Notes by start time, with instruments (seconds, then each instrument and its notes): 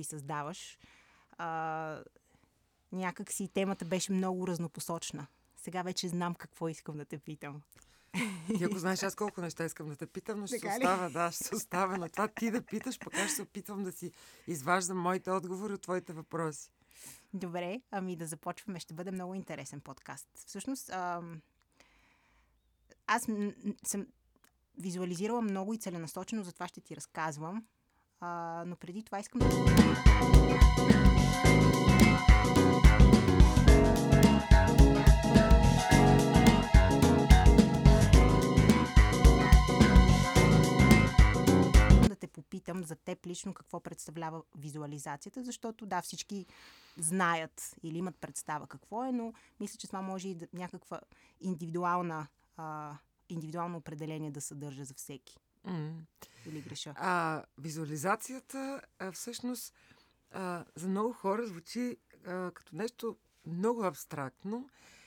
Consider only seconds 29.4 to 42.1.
Already playing: tine electric piano C3 D#3 F#3 B3, string section F#5 B5 C6
29.51 muted clean electric guitar stroke, closed hi-hat, muted conga
29.66 slap bass G#1, clean electric guitar C4 F#4 B4, closed hi-hat
29.77 slap bass D#2, clean electric guitar C4 F#4 B4, snare, high conga
29.95 muted clean electric guitar stroke, closed hi-hat
30.06 slap bass G#2, clean electric guitar C4 F#4 B4, kick, closed hi-hat
30.21 tine electric piano C3 D#3 F#3 B3, muted clean electric guitar stroke, closed hi-hat
30.32 tine electric piano C3 D#3 F#3 B3, muted clean electric guitar stroke, kick, closed hi-hat, muted conga, low conga
30.49 clean electric guitar C4 F#4 B4, closed hi-hat
30.61 tine electric piano B3, muted clean electric guitar stroke, kick, closed hi-hat, muted conga, low conga
30.77 tine electric piano C3 D#3 F#3 B3, muted clean electric guitar stroke, closed hi-hat
30.88 slap bass C2, clean electric guitar C4 F#4 B4, snare, high conga
31.05 kick, closed hi-hat, high conga
31.17 slap bass F#1, muted clean electric guitar stroke, open hi-hat
31.32 clean electric guitar C4 F#4 C5, closed hi-hat
31.44 slap bass G#1, tine electric piano C3 D#3 F#3 B3, clean electric guitar C4 F#4 C5, closed hi-hat
31.61 snare, closed hi-hat
31.73 muted clean electric guitar stroke, closed hi-hat, muted conga
31.87 slap bass C2, clean electric guitar C4 F#4 C5, closed hi-hat
32.00 slap bass G#1, clean electric guitar C4 F#4 C5, snare, high conga
32.17 muted clean electric guitar stroke, closed hi-hat
32.28 slap bass G#2, clean electric guitar C4 F#4 B4, kick, closed hi-hat
32.44 tine electric piano C3 D#3 F#3 B3, muted clean electric guitar stroke, closed hi-hat
32.56 slap bass F#2, tine electric piano C3 D#3 F#3 B3, closed hi-hat, muted conga
32.71 muted clean electric guitar stroke, closed hi-hat
32.84 slap bass G#2, tine electric piano F#3 A#3, clean electric guitar C4 F#4 C5, kick, closed hi-hat, muted conga, low conga
32.99 slap bass C2, tine electric piano C3 D#3 F#3 B3, muted clean electric guitar stroke, kick, closed hi-hat
33.12 slap bass G#2, tine electric piano D#4 F#4, muted clean electric guitar stroke, snare, high conga
33.27 slap bass F#2, tine electric piano F4, muted clean electric guitar stroke, closed hi-hat, high conga
33.39 clean electric guitar C4 F#4 B4, tine electric piano C4 D#4, kick, open hi-hat
33.55 slap bass F1, tine electric piano G#3 B3, muted clean electric guitar stroke, closed hi-hat
33.67 slap bass F#1, tine electric piano C#3 E3 G#3 A#3, clean electric guitar G#4 A#4 E5, string section E5 G#5 A#5, kick, closed hi-hat, muted conga
33.84 snare, closed hi-hat
33.95 muted clean electric guitar stroke, closed hi-hat, muted conga
34.11 slap bass F#1, clean electric guitar G#4 A#4 E5, closed hi-hat
34.22 slap bass C#2, clean electric guitar G#4 A#4 E5, snare, high conga
34.39 muted clean electric guitar stroke, closed hi-hat
34.51 slap bass F#2, clean electric guitar G#4 A#4 E5, kick, closed hi-hat
34.66 tine electric piano C#3 E3 G#3 A#3, muted clean electric guitar stroke, closed hi-hat
34.78 tine electric piano C#3 E3 G#3 C#4, muted clean electric guitar stroke, kick, closed hi-hat, muted conga, low conga
34.95 clean electric guitar G#4 A#4 E5, closed hi-hat
35.07 tine electric piano G#3 A#3, muted clean electric guitar stroke, kick, closed hi-hat, muted conga, low conga
35.23 tine electric piano C#3 E3 G#3 A3, muted clean electric guitar stroke, closed hi-hat
35.31 tine electric piano A#3, clean electric guitar G#4, high conga
35.35 slap bass F#1, clean electric guitar A#4 E5, snare
35.51 kick, closed hi-hat, high conga
35.62 slap bass E1, muted clean electric guitar stroke, open hi-hat
35.78 clean electric guitar G#4 A#4 F#5, closed hi-hat
35.89 slap bass F#1, tine electric piano C#3 E3 G#3 A3, clean electric guitar G#4 A#4 F#5, closed hi-hat, muted conga
35.99 tine electric piano A#3
36.06 snare, closed hi-hat
36.19 muted clean electric guitar stroke, closed hi-hat, muted conga
36.34 slap bass A#1, clean electric guitar G#4 A#4 F#5, closed hi-hat
36.46 slap bass F#1, clean electric guitar G#4 A#4 F#5, snare, high conga
36.61 muted clean electric guitar stroke, closed hi-hat
36.73 slap bass F#2, clean electric guitar G#4 A#4 E5, kick, closed hi-hat
36.89 tine electric piano C#3 E3 G#3 C#4, muted clean electric guitar stroke, closed hi-hat
37.02 slap bass E2, tine electric piano C#3 E3 G#3 A#3, closed hi-hat, muted conga
37.17 muted clean electric guitar stroke, closed hi-hat
37.29 slap bass F#2, tine electric piano G#3 A#3, clean electric guitar G#4 A#4 F#5, kick, closed hi-hat, muted conga, low conga
37.45 tine electric piano C#3 E3 G#3 A#3, muted clean electric guitar stroke, kick, closed hi-hat
37.57 muted clean electric guitar stroke, snare, high conga
37.73 muted clean electric guitar stroke, closed hi-hat, high conga
37.85 slap bass F#1, clean electric guitar G#4 A#4 E5, kick, open hi-hat
38.01 slap bass F#1, muted clean electric guitar stroke, closed hi-hat
38.13 slap bass G#1, tine electric piano C3 D#3 F#3 A#3, clean electric guitar C4 F#4 B4, string section F#5 B5 C6, kick, closed hi-hat, muted conga
38.21 tine electric piano B3
38.29 snare, closed hi-hat
38.41 muted clean electric guitar stroke, closed hi-hat, muted conga
38.56 slap bass G#1, clean electric guitar C4 F#4 B4, closed hi-hat
38.69 slap bass D#2, clean electric guitar C4 F#4 B4, snare, high conga
38.84 muted clean electric guitar stroke, closed hi-hat
38.96 slap bass G#2, clean electric guitar C4 F#4 B4, kick, closed hi-hat
39.12 tine electric piano C3 D#3 F#3 B3, muted clean electric guitar stroke, closed hi-hat
39.24 tine electric piano C3 D#3 F#3 A#3, muted clean electric guitar stroke, kick, closed hi-hat, muted conga, low conga
39.39 clean electric guitar C4 F#4 B4, closed hi-hat
39.52 muted clean electric guitar stroke, kick, closed hi-hat, muted conga, low conga
39.67 tine electric piano C3 D#3 F#3 B3, muted clean electric guitar stroke, closed hi-hat
39.80 slap bass C2, clean electric guitar C4 F#4 B4, snare, high conga
39.96 kick, closed hi-hat, high conga
40.07 slap bass F#1, muted clean electric guitar stroke, open hi-hat
40.23 clean electric guitar C4 F#4 C5, closed hi-hat
40.35 slap bass G#1, tine electric piano B2 D#3 F#3 B3, clean electric guitar C4 F#4 C5, closed hi-hat, muted conga
40.42 tine electric piano C3
40.51 snare, closed hi-hat
40.63 muted clean electric guitar stroke, closed hi-hat, muted conga
40.79 slap bass C2, clean electric guitar C4 F#4 C5, closed hi-hat
40.90 slap bass G#1, clean electric guitar C4 F#4 C5, snare, high conga
41.07 muted clean electric guitar stroke, closed hi-hat
41.18 slap bass G#2, clean electric guitar C4 F#4 B4, kick, closed hi-hat
41.34 tine electric piano C3 D#3 F#3 B3, muted clean electric guitar stroke, closed hi-hat
41.46 slap bass F#2, tine electric piano C3 D#3 F#3 C4, closed hi-hat, muted conga
41.62 muted clean electric guitar stroke, closed hi-hat
41.74 slap bass G#2, tine electric piano B3, clean electric guitar C4 F#4 C5, kick, closed hi-hat, muted conga, low conga
41.90 slap bass C2, tine electric piano C3 D#3 F#3 A#3, muted clean electric guitar stroke, kick, closed hi-hat
41.97 tine electric piano B3
42.02 slap bass D#2, muted clean electric guitar stroke, snare, high conga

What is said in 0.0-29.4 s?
създаваш, а, някак си темата беше много разнопосочна. Сега вече знам какво искам да те питам. И ако знаеш аз колко неща искам да те питам, но ще се остава, да, ще се остава на това ти да питаш, пък аз ще се опитвам да си изваждам моите отговори от твоите въпроси. Добре, ами да започваме. Ще бъде много интересен подкаст. Всъщност, а, аз съм визуализирала много и целенасочено, затова ще ти разказвам. А, но преди това искам